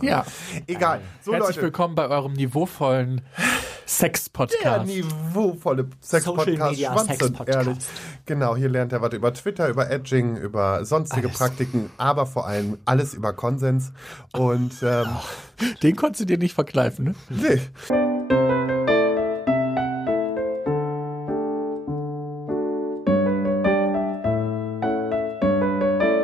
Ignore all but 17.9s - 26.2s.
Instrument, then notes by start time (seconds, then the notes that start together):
grand piano
Already playing: B3 D4 G4
17.93 D5
18.30 C3 C5
18.49 B4
18.69 C5
18.87 A3 E4 A4 D5
19.17 E5
19.47 C3 E5
19.77 F#5
20.07 A3 E4 A4 E5
20.37 C5
20.66 D3 A4
21.28 A3 D4 G4
21.87 D3
22.48 A3 D4 F#4
23.07 G2 C#5
23.26 B4
23.45 C#5
23.64 G3 D4 G4 D5
23.94 E5
24.24 A2 E5
24.82 A3 C#4 E4 F#5
25.12 E5
25.42 G2 C#5
25.61 B4
25.81 C#5
26.00 A3 C#4 E4 D5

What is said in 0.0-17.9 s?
ja. Egal. So Herzlich Leute, willkommen bei eurem niveauvollen der Sex-Podcast. niveauvolle Social Sex-Podcast, Schwanz und ehrlich. Genau, hier lernt er was über Twitter, über Edging, über sonstige Alles. Praktiken, aber vor allem alles über Konsens. Und ähm, Den konntest du dir nicht verkneifen, ne? Nee.